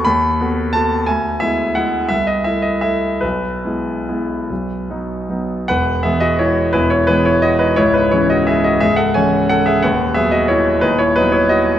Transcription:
X:1
M:3/4
L:1/8
Q:1/4=173
K:E
V:1 name="Grand piano"
b4 a2 | g2 e2 f2 | e d e d e2 | B6- |
B4- B z | [Bf]2 [Ge] [Fd] [Ec]2 | [EB] [Ec] [EB] [Ec] [Fd] [DB] | [Ec] [DB] [Ec] [Fd] [Ge] [Fd] |
[Ge] [Af] [cg]2 [Af] [Ge] | [Bf]2 [Ge] [Fd] [Ec]2 | [DB] [Ec] [DB] [Ec] [Fd]2 |]
V:2 name="Grand piano" clef=bass
D,,2 [A,B,F]2 [A,B,F]2 | =D,,2 [G,B,E]2 [G,B,E]2 | =C,,2 [A,E]2 [A,E]2 | B,,,2 [G,B,E]2 [G,B,E]2 |
B,,,2 [F,B,D]2 [F,B,D]2 | [E,,,E,,]2 [E,G,B,]4 | [E,,,E,,]2 [E,G,B,]4 | [C,,,C,,]2 [E,G,C]4 |
[C,,,C,,]2 [E,G,C]4 | [D,,,D,,]2 [F,B,]4 | [D,,,D,,]2 [F,B,]4 |]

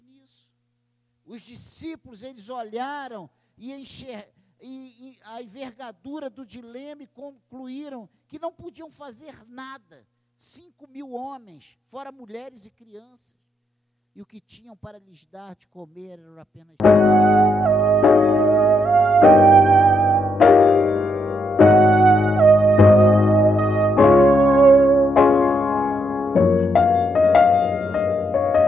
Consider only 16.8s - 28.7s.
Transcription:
X:1
M:6/8
L:1/16
Q:3/8=50
K:Abmix
V:1 name="Soft synth lead"
g4 e6 f2 | =g8 z4 | g4 e6 e2 | d8 z4 |
z12 |]
V:2 name="Upright piano"
[EGAde]4 z2 [EGAdf]4 z2 | [E=GBde]4 z2 [EFGBdf]4 z2 | [EGAde]4 z2 [EGAce]4 z2 | [DEFAdc']4 z2 [DFAdc']4 z2 |
d2 f2 e f3 e2 d e |]
V:3 name="Upright piano" clef=bass
[A,,,A,,]12 | [=G,,,=G,,]12 | [A,,,A,,]6 [A,,,A,,]6 | [D,,D,]12 |
[G,,F,B,]2 z8 z2 |]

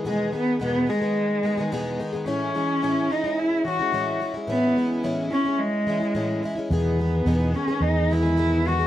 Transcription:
X:1
M:4/4
L:1/16
Q:1/4=108
K:E
V:1 name="Cello"
G,2 B,2 B,2 G,8 z2 | C6 D2 E2 F4 z2 | B,4 z2 C2 G,6 z2 | B,6 C2 D2 E4 F2 |]
V:2 name="Twelve-string acoustic guitar" clef=bass
[E,,B,,D,G,B,G]2 [D,G,B,G]2 [E,,B,,D,G,B,G]2 [D,G,B,G] [D,G,B,G]3 [D,G,B,G] [D,G,B,G] [E,,B,,D,G,B,G]2 [D,G,B,G] [D,G,B,G] | [A,,E,G,CE]2 [E,G,CE]2 [A,,E,G,CE]2 [E,G,CE] [G,CE]3 [E,G,CE] [G,CE] [A,,E,G,CE]2 [E,G,CE] [G,CE] | [A,,E,G,CE]2 [E,G,CE]2 [A,,E,G,CE]2 [E,G,CE] [G,CE]3 [E,G,CE] [G,CE] [A,,E,G,CE]2 [E,G,CE] [G,CE] | [E,,B,,D,G,B,G]2 [D,G,B,G]2 [E,,B,,D,G,B,G]2 [D,G,B,G] [D,G,B,G]3 [D,G,B,G] [D,G,B,G] [E,,B,,D,G,B,G]2 [D,G,B,G] [D,G,B,G] |]
V:3 name="Fretless electric bass" clef=bass
z16 | z16 | z16 | E,,4 E,,2 z2 E,,8 |]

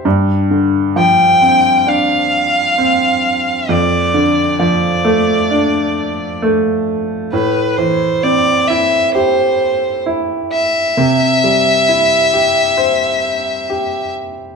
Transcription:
X:1
M:4/4
L:1/8
Q:1/4=66
K:Am
V:1 name="Violin"
z2 g2 f4 | d2 d4 z2 | B c d e c2 z e- | e6- e z |]
V:2 name="Upright piano"
G,, D, F, C D2 C2 | F,, D, F, A, D2 A,2 | A,, E, C E G2 E2 | C, G, E G c2 G2 |]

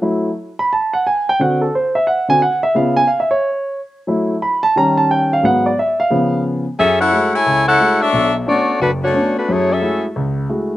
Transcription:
X:1
M:4/4
L:1/8
Q:"Swing" 1/4=178
K:F#m
V:1 name="Saxophone section"
z8 | z8 | z8 | z8 |
z8 | [CGAe] [EAcf]2 [EAcg]2 [EAcf]2 [DAce]- | [DAce] z [A,Fcd]2 [A,DFB] [A,DFc]2 [A,DFB] | [A,EGc] [CGAe]2 z4 z |]
V:2 name="Grand piano"
z3 b a f g =g | f A =c e f g f e | ^e g (3e =e c- c2 z2 | z2 b a ^a =a =g ^e |
f d e ^e3 z2 | z8 | z8 | z8 |]
V:3 name="Grand piano"
[F,A,E] z6 z | [D,=CF] z4 [D,CF] z2 | [C,B,^E] z6 z | [F,A,E] z3 [^D,=G,C]4 |
[G,,F,B,] z3 [C,^E,B,]3 z | F,,2 [G,A,EF] z C,,2 [G,A,EF] z | [B,,,B,,]2 [A,B,CD] z F,,,2 [A,B,CD] z | [F,,F,]2 [G,A,EF] z C,,2 [G,A,EF] z |]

